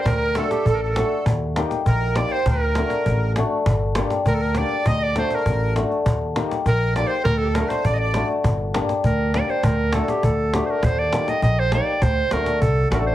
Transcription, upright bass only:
X:1
M:2/4
L:1/8
Q:1/4=100
K:none
V:1 name="Upright bass" clef=bass
D,,2 A,,,2 | _E,,2 _B,,,2 | D,,2 A,,,2 | G,,,2 D,,2 |
D,,2 A,,,2 | _E,,2 _B,,,2 | D,,2 A,,,2 | G,,,2 D,,2 |
D,,2 D,,2 | _E,,2 _B,,,2 | D,, D,, C,, A,,, |]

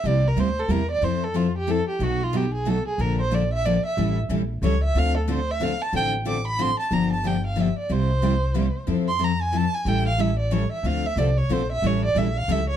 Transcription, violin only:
X:1
M:3/4
L:1/16
Q:"Swing" 1/4=183
K:Dm
V:1 name="Violin"
d2 B2 c2 A2 B2 d2 | c2 A2 F2 G2 A2 G2 | ^F2 =F2 G2 ^G2 A2 G2 | B2 c2 d2 e2 d2 e2- |
e2 z6 ^c2 e2 | f2 A2 c2 e2 f2 a2 | g2 z2 d'2 =b2 c'2 a2 | b2 a2 g2 f2 e2 d2 |
c8- c3 z | z2 c'2 b2 ^g2 a2 g2 | g2 f2 e2 d2 ^c2 e2 | f2 e2 d2 ^c2 =c2 e2 |
^c2 d2 e2 f2 e2 c2 |]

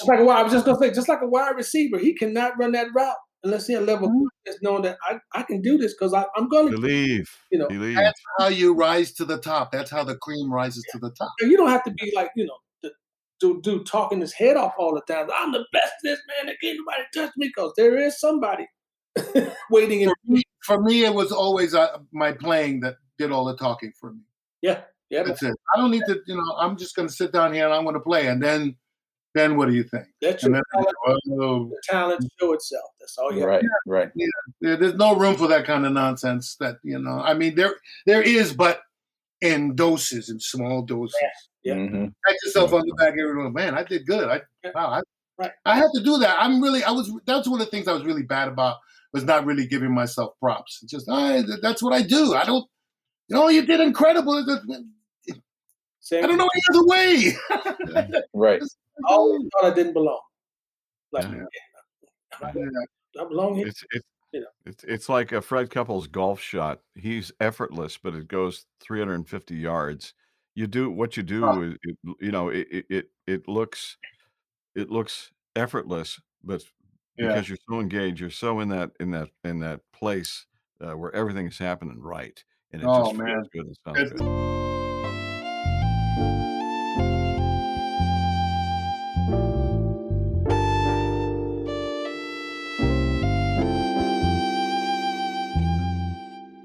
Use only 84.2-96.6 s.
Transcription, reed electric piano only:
X:1
M:4/4
L:1/8
Q:"Swing 16ths" 1/4=77
K:F
V:1 name="Reed electric piano"
[B,DFda]2 z3 [B,DFAf]2 [A,CFGc]- | [A,CFGc]2 z3 [A,EFGd]2 z | [DFGAB] [DFGAB]3 z2 [B,_DEGBc]2 | [G,CEFA] [G,CEFG]3 z4 |]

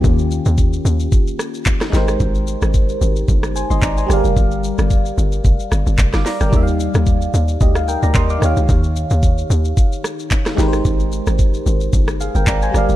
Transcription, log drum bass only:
X:1
M:4/4
L:1/16
Q:"Swing 16ths" 1/4=111
K:Eb
V:1 name="Log drum bass" clef=bass
E,,3 E,,3 E,,2 z6 A,,,2 | A,,,3 A,,,3 A,,,2 G,,,3 G,,, A,,,2 G,,, F,,, | G,,,3 G,,,3 G,,,2 F,,, z G,,, G,,, F,,, G,,, z G,,, | E,,3 E,,3 E,,2 D,,3 D,, E,,2 E,, _D,, |
E,,3 E,,3 E,,2 z6 A,,,2 | A,,,3 A,,,3 A,,,2 G,,,3 G,,, A,,,2 G,,, F,,, |]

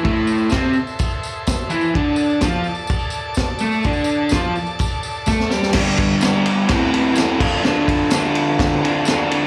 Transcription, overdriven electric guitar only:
X:1
M:4/4
L:1/8
Q:1/4=126
K:Ddor
V:1 name="Overdriven electric guitar"
[A,,A,]2 [C,C] z4 [E,E] | [D,D]2 [F,F] z4 [A,A] | [D,D]2 [F,F] z3 [A,A] [G,G] | [G,,D,G,B,DG]2 [G,B,DG]2 [A,,E,CEA] [CEA] [A,,E,CEA] [D,DFA] |
[D,DFA]2 [D,DFA]3 [DFA] [D,DFA] [DFA] |]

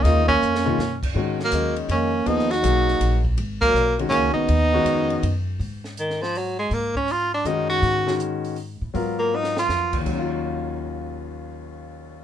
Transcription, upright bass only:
X:1
M:3/4
L:1/8
Q:"Swing" 1/4=162
K:Abdor
V:1 name="Upright bass" clef=bass
E,,2 F,,2 G,,2 | A,,2 E,,2 F,,2 | E,,2 C,,2 B,,,2 | A,,,2 C,,2 D,, z |
E,,2 F,,2 G,,2 | A,,6 | A,,4 G,,2 | A,,4- A,, =A,, |
A,,4 F,,2 | E,,6- | E,,6 |]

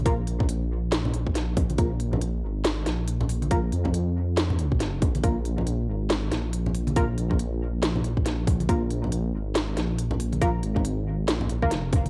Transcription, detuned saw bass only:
X:1
M:4/4
L:1/8
Q:"Swing 16ths" 1/4=139
K:Cphr
V:1 name="Detuned saw bass" clef=bass
B,,, B,,,4 B,,,3 | B,,,3 A,,,2 B,,,3- | B,,, F,,6 B,,, | B,,,3 A,,,2 B,,,3- |
B,,, B,,,4 B,,,3 | B,,,3 A,,,2 B,,,3- | B,,, A,,,3 B,,,2 F,,,2 |]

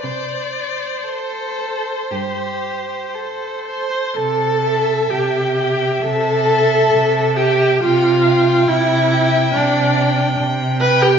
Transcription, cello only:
X:1
M:4/4
L:1/8
Q:1/4=66
K:C
V:1 name="Cello" clef=bass
C,2 z2 G,,2 z2 | C,2 C,2 C,2 C,2 | C,2 C,2 C,2 C,2 |]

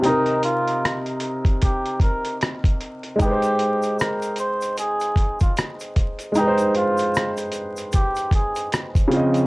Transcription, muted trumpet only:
X:1
M:4/4
L:1/16
Q:"Swing 16ths" 1/4=76
K:Ab
V:1 name="Muted trumpet"
E2 F3 z3 G2 B2 z4 | G4 B2 c2 A3 F z4 | E2 F3 z3 G2 A2 z4 |]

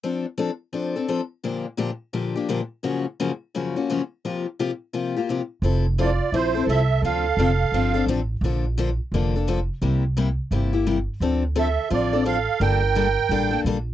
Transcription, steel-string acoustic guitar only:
X:1
M:4/4
L:1/16
Q:"Swing" 1/4=172
K:F
V:1 name="Steel-string acoustic guitar"
[F,CDA]2 z2 [F,CDA] z3 [F,CDA]2 [CDA]2 [F,CDA] z3 | [B,,D,F,B,DG]2 z2 [B,,D,F,B,DG] z3 [B,,D,F,B,DG]2 [F,B,DG]2 [B,,D,F,B,DG] z3 | [_G,,_D,F,B,_D_G]2 z2 [G,,D,F,B,DG] z3 [G,,D,F,B,DG]2 [F,B,DG]2 [G,,D,F,B,DG] z3 | [C,F,B,FG]2 z2 [C,F,B,FG] z3 [C,F,B,FG]2 [B,FG]2 [C,F,B,FG] z3 |
[F,CEA]2 z2 [F,CEA] z3 [F,CEA]2 [CEA]2 [F,CEA] z3 | [D,F,CDA]2 z2 [D,F,CDA] z3 [D,F,CDA]2 [CDA]2 [D,F,CDA] z3 | [D,F,B,DA]2 z2 [D,F,B,DA] z3 [D,F,B,DA]2 [B,DA]2 [D,F,B,DA] z3 | [C,G,B,EG]2 z2 [C,G,B,EG] z3 [C,G,B,EG]2 [B,EG]2 [C,G,B,EG] z3 |
[D,F,CDA]2 z2 [D,F,CDA] z3 [D,F,CDA]2 [CDA]2 [D,F,CDA] z3 | [D,G,B,DA]2 z2 [D,G,B,DA] z3 [D,G,B,DA]2 [B,DA]2 [D,G,B,DA] z3 |]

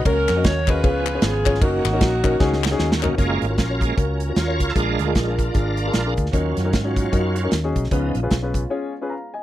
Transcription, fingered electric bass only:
X:1
M:4/4
L:1/8
Q:"Swing" 1/4=152
K:F#
V:1 name="Fingered electric bass" clef=bass
C,, E,, D,,2 C,,2 G,,,2 | F,,, G,,, A,,,2 C,,2 D,,2 | F,,, G,,, A,,,2 C,,2 D,, C,, | A,,, =D,, A,,,2 G,,,2 A,,, D,, |
D,, F,, G,,2 F,,2 D,, B,,, | C,, A,,, B,,,2 z4 |]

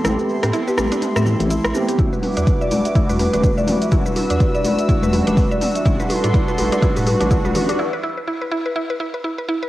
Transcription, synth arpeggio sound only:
X:1
M:4/4
L:1/16
Q:"Swing 16ths" 1/4=124
K:Ador
V:1 name="Synth arpeggio sound"
E z2 G E B z D z e z2 E z2 G | E B z D z e z2 E B z D z e z2 | E B z D z e z2 E B z D z e z2 | E B z D E B z D E B z D E B z D |
E B E B E B E B E B E B E B E B |]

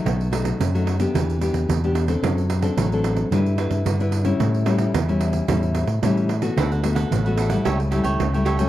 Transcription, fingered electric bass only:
X:1
M:4/4
L:1/16
Q:1/4=110
K:D
V:1 name="Fingered electric bass" clef=bass
B,,,4 F,,4 E,,3 E,, E,,4 | F,,4 A,,,4 G,,3 G,, G,,4 | A,,4 E,,4 E,,3 A,, A,,4 | D,,4 A,,,4 C,,3 C,, C,,4 |]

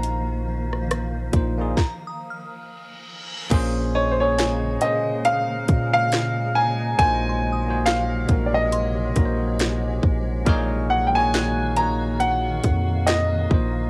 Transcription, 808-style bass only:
X:1
M:4/4
L:1/8
Q:"Swing 16ths" 1/4=69
K:Bbm
V:1 name="808-style bass" clef=bass
B,,,3 B,,, z4 | B,,,3 z2 B,,3 | B,,,3 B,,,2 B,,,2 B,,, | B,,,4- B,,, F,,2 B,,, |]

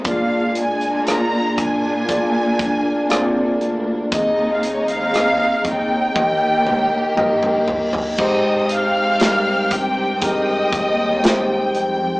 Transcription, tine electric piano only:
X:1
M:4/4
L:1/8
Q:1/4=59
K:Ab
V:1 name="Tine electric piano"
[B,FA=d]2 [B,FAB]2 [B,FAd]2 [B,FAd]2 | [CEAe]2 [CEAe]2 [B,EGe]2 [B,EGe]2 | [A,EGc]2 [G,EGB]2 [EGAB]2 [A,EGc]2 |]
V:2 name="Tine electric piano" clef=bass
B,,3 z4 z | E,3 z E,3 z | A,,3 z4 z |]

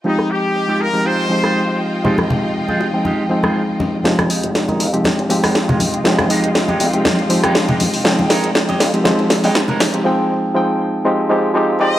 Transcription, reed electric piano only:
X:1
M:4/4
L:1/16
Q:"Swing 16ths" 1/4=120
K:Fm
V:1 name="Reed electric piano"
[F,A,CEG]6- [F,A,CEG] [F,A,CEG]3 [F,A,CEG]6 | [F,A,CEG]6- [F,A,CEG] [F,A,CEg]3 [F,A,CEg]6 | [F,A,CEG]6- [F,A,CEG] [F,A,CEG]3 [F,A,CEG]6 | [F,A,CEG]6- [F,A,CEG] [F,A,CEG]3 [F,A,CEG]6 |
[F,A,CEg]6- [F,A,CEg] [F,A,CEG] [F,A,CEG]6- [F,A,CEG] [F,A,CEG] | [F,A,CEg]4 [F,A,CEg]4 [F,A,CEG]2 [F,A,CEG]2 [F,A,CEG]2 [F,A,CEG]2 |]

